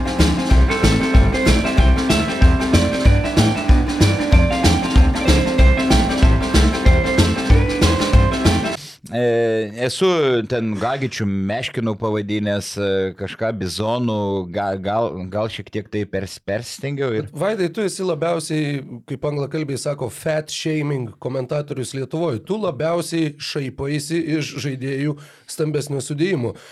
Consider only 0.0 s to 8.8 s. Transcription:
0.05 F2 C3 D#4 F4 C5 F5 G#5, muted upright bass stroke, snare
0.19 D2 F2 D3 F3 G#3 D#4 F4 C5 F5 G#5, snare, hi-hat pedal
0.36 F2 C3 D#4 F4 C5 F5 G#5, muted upright bass stroke, snare
0.45 snare
0.49 C2 C3 E3 G3 C4 E4 A4 C5 E5 G5, kick, snare
0.68 C3 G3 C4 E4 A4 C5 E5 G5, snare
0.81 A1 C3 E3 G3 A3 C4 E4 A4 C5 E5 G5, snare, hi-hat pedal
1.00 C3 G3 C4 E4 A4 C5 E5 G5, muted upright bass stroke, snare
1.13 G1 C3 G3 C4 E4 A4 C5 E5 G5, kick, snare
1.32 C3 G3 C4 E4 A4 C5 E5 G5, muted upright bass stroke, snare
1.45 A#1 C3 E3 G3 A3 C4 E4 A4 C5 D5 E5 G5, snare, hi-hat pedal
1.63 C3 G3 C4 E4 A4 C5 E5 G5, muted upright bass stroke, snare
1.77 C2 C3 E3 G3 C4 E4 A4 C5 E5 G5, kick, snare
1.95 C3 G3 C4 E4 A4 C5 E5 G5, snare
2.09 D2 C3 E3 G3 A3 C4 E4 A4 C5 E5 G5, snare, hi-hat pedal
2.27 C3 G3 C4 E4 A4 C5 E5 G5, snare
2.41 E2 C3 G3 C4 E4 C5 E5 G5, kick, snare
2.59 C3 G3 C4 E4 A4 C5 E5 G5, muted upright bass stroke, snare
2.73 F2 C3 E3 G3 A3 C4 E4 A4 C5 D5 E5 G5, snare, hi-hat pedal
2.91 C3 G3 C4 E4 A4 C5 E5 G5, muted upright bass stroke, snare
2.99 snare
3.04 G2 D3 G3 B3 D4 E4 B4 D5 G5, kick, snare
3.23 G2 D3 D4 E4 B4 D5 E5 G5, muted upright bass stroke, snare
3.36 G2 A2 E3 G3 B3 D4 E4 B4 D5 G5 A5, snare, hi-hat pedal
3.55 G2 D3 D4 E4 B4 D5 E5 G5, muted upright bass stroke, snare
3.68 G2 B2 D3 B3 D4 E4 B4 D5 G5, kick, snare
3.86 G2 D3 D4 E4 B4 D5 G5, muted upright bass stroke, snare
4.00 G2 E3 G3 B3 D4 E4 B4 D5 G5, snare, hi-hat pedal
4.18 G2 D3 D4 E4 B4 D5 G5, muted upright bass stroke, snare
4.31 F2 C3 F3 A3 C4 A4 C5 D5 F5 A5, kick, snare
4.50 F2 C3 C4 A4 C5 D5 F5 A5, muted upright bass stroke, snare
4.63 E2 F2 D3 F3 A3 C4 A4 C5 D5 F5 G5 A5, snare, hi-hat pedal
4.82 F2 C3 C4 A4 C5 D5 F5 A5, muted upright bass stroke, snare
4.89 snare
4.95 D2 F2 C3 A3 C4 A4 C5 D5 F5 A5, kick, snare
5.13 F2 C3 C4 A4 C5 D5 F5 A5, snare
5.21 D5
5.25 C#2 F2 D3 F3 A3 C4 A4 C5 D5 F5 A5, snare, hi-hat pedal
5.45 F2 C3 C4 A4 C5 D5 F5 A5, muted upright bass stroke, snare
5.58 C2 C3 E3 G3 C4 E4 A4 C5 E5 G5, kick, snare
5.77 C3 G3 C4 E4 A4 C5 E5 G5, snare
5.89 A#1 C3 E3 G3 A3 C4 E4 A4 C5 E5 G5, snare, hi-hat pedal
6.08 C3 G3 C4 E4 A4 C5 D5 E5 G5, muted upright bass stroke, snare
6.16 snare
6.21 A1 C3 G3 C4 E4 A4 C5 E5 A5, kick, snare
6.40 C3 G3 C4 E4 A4 C5 E5 G5, muted upright bass stroke, snare
6.53 C2 C3 E3 G3 A3 C4 E4 A4 C5 E5 G5, snare, hi-hat pedal
6.72 C3 G3 C4 E4 A4 C5 E5 G5, snare
6.85 E2 C3 E3 G3 C4 E4 A4 C5 E5 G5, kick, snare
7.04 C3 G3 C4 E4 A4 C5 E5 G5, muted upright bass stroke, snare
7.17 F2 C3 E3 G3 A3 C4 E4 A4 C5 E5 A5, snare, hi-hat pedal
7.36 C3 G3 C4 E4 A4 C5 E5 G5, muted upright bass stroke, snare
7.44 snare
7.49 G2 D3 G3 D4 E4 B4 D5 G5, kick, snare
7.67 G2 D3 D4 E4 B4 D5 G5, muted upright bass stroke, snare
7.80 E2 G2 E3 G3 D4 E4 B4 C5 D5 G5, snare, hi-hat pedal
7.99 G2 D3 D4 E4 B4 D5 G5, muted upright bass stroke, snare
8.12 G2 C3 E3 G3 C4 E4 A4 C5 E5 G5, kick, snare
8.31 C3 G3 C4 E4 A4 C5 E5 G5, muted upright bass stroke, snare
8.44 F2 C3 E3 G3 A3 C4 E4 A4 C5 E5 G5, snare, hi-hat pedal
8.63 C3 G3 C4 E4 A4 C5 E5 G5, snare
8.71 snare

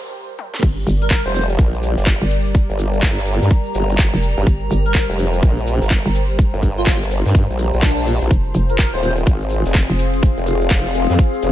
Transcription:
Already playing: G3 G4 A#4 C5
0.39 high tom
0.54 snare
0.63 G1 G3 G4 A#4 D5, kick, closed hi-hat, crash, shaker
0.87 G1, closed hi-hat, open hi-hat, shaker
1.02 A#4, closed hi-hat, shaker
1.10 A#4, kick, snare, clap, closed hi-hat, shaker
1.26 F1 C5, shaker
1.35 C5, closed hi-hat, open hi-hat, shaker
1.42 closed hi-hat
1.49 closed hi-hat, shaker
1.59 A#1, kick, closed hi-hat, shaker
1.68 A#5
1.74 shaker
1.83 closed hi-hat, open hi-hat, shaker
1.97 G1, snare, closed hi-hat, shaker
2.06 kick, snare, clap, closed hi-hat, shaker
2.21 G1, shaker
2.30 closed hi-hat, open hi-hat, shaker
2.46 closed hi-hat, shaker
2.55 kick, closed hi-hat, shaker
2.70 G1, closed hi-hat
2.79 closed hi-hat, open hi-hat, shaker
2.93 closed hi-hat, shaker
3.03 G1, kick, snare, clap, closed hi-hat, shaker
3.18 snare, shaker
3.25 closed hi-hat, open hi-hat, shaker
3.34 closed hi-hat
3.42 G2, snare, closed hi-hat, shaker
3.50 kick, closed hi-hat, shaker
3.65 shaker
3.74 G1, closed hi-hat, open hi-hat, shaker
3.90 closed hi-hat, shaker
3.98 kick, snare, clap, closed hi-hat, shaker
4.13 F1, shaker
4.22 closed hi-hat, open hi-hat, shaker
4.38 G1, closed hi-hat, shaker
4.47 G1 C5, kick, closed hi-hat, shaker
4.71 G1, closed hi-hat, open hi-hat, shaker
4.85 A#4, closed hi-hat, shaker
4.94 A#4, kick, snare, clap, closed hi-hat, shaker
5.10 F1, shaker
5.19 closed hi-hat, open hi-hat, shaker
5.26 closed hi-hat
5.33 closed hi-hat, shaker
5.42 A#1, kick, closed hi-hat, shaker
5.58 shaker
5.67 closed hi-hat, open hi-hat, shaker
5.82 G1, snare, closed hi-hat, shaker
5.91 kick, snare, clap, closed hi-hat, shaker
6.06 G1, shaker
6.15 closed hi-hat, open hi-hat, shaker
6.29 closed hi-hat, shaker
6.39 kick, closed hi-hat, shaker
6.54 G1, closed hi-hat
6.63 kick, closed hi-hat, open hi-hat, shaker
6.78 F4, closed hi-hat, shaker
6.86 G1, kick, snare, clap, closed hi-hat, shaker
7.01 snare, shaker
7.11 closed hi-hat, open hi-hat, shaker
7.18 closed hi-hat
7.26 G2, snare, closed hi-hat, shaker
7.35 G2, kick, closed hi-hat, shaker
7.50 A#1, shaker
7.58 closed hi-hat, open hi-hat, shaker
7.73 A#1, closed hi-hat, shaker
7.83 D4, kick, snare, clap, closed hi-hat, shaker
7.98 shaker
8.07 closed hi-hat, open hi-hat, shaker
8.21 A#1, closed hi-hat, shaker
8.30 F1 C4 F4 G#4, kick, closed hi-hat, shaker
8.54 F1 G#4, closed hi-hat, open hi-hat, shaker
8.69 A#4, closed hi-hat, shaker
8.78 A#4, kick, snare, clap, closed hi-hat, shaker
8.93 D#1 C5, shaker
9.03 C5, closed hi-hat, open hi-hat, shaker
9.10 closed hi-hat
9.17 closed hi-hat, shaker
9.27 G#1, kick, closed hi-hat, shaker
9.37 F5, shaker
9.50 closed hi-hat, open hi-hat, shaker
9.65 F1 C6, snare, closed hi-hat, shaker
9.74 kick, snare, clap, closed hi-hat, shaker
9.89 F1, shaker
9.99 closed hi-hat, open hi-hat, shaker
10.14 closed hi-hat, shaker
10.22 kick, closed hi-hat, shaker
10.37 F1, closed hi-hat
10.47 closed hi-hat, open hi-hat, shaker
10.62 closed hi-hat, shaker
10.70 F1, kick, snare, clap, closed hi-hat, shaker
10.86 snare, shaker
10.95 closed hi-hat, open hi-hat, shaker
11.02 closed hi-hat
11.10 F2, snare, closed hi-hat, shaker
11.18 kick, closed hi-hat, shaker
11.33 shaker
11.42 F1, closed hi-hat, open hi-hat, shaker

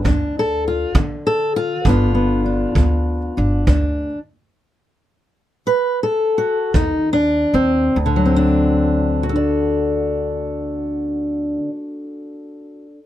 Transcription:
0.04 D2 D4, kick
0.39 A4
0.68 F4
0.95 D3, kick
1.27 A4
1.56 F4
1.85 G1 G2 D3 B3 D4, kick
1.89 F4
2.15 B3
2.46 D4
2.75 D2 D3, kick
3.37 G1 D4
3.67 D2 D4, kick
5.67 B4
6.03 A4
6.38 F#4
6.74 D#2 D#4, kick
7.13 D4
7.54 D#2 C4
7.96 D2
8.06 D3
8.16 F#3
8.25 C4
8.36 D4
9.23 F#4
9.29 A4
9.36 D5

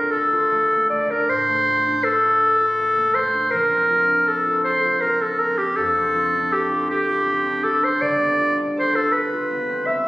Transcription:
Already playing: D2 F3 A3 C4 D4 F4 A4 A#4
0.11 A4
0.33 F4
0.52 A3
0.71 A#3
0.90 A3 D5
1.11 D4 A#4
1.29 A2 C5
1.48 A3
1.68 F4
1.86 D4
2.04 A4
2.24 F4
2.43 A4
2.61 F4
2.79 A3
2.96 A#3
3.14 A3 C5
3.34 D4
3.51 A#1 A#4
3.71 C4
3.90 F4
4.08 D4
4.26 A4
4.47 F4
4.64 A4 C5
4.85 F4
5.01 C4 A#4
5.22 D4 A4
5.39 C4 A#4
5.58 D4 G4
5.76 F2 A4
5.97 C4
6.15 F4
6.35 D4
6.53 G4 A4
6.71 F4
6.90 G4 A4
7.08 F4
7.26 C4
7.46 D4
7.64 C4 A4
7.82 D4 C5
8.01 G1 D5
8.19 B3
8.40 F4
8.58 D4
8.77 A4 C5
8.95 F4 A4
9.12 A4 B4
9.33 F4
9.50 B3
9.69 C4
9.87 B3 E5

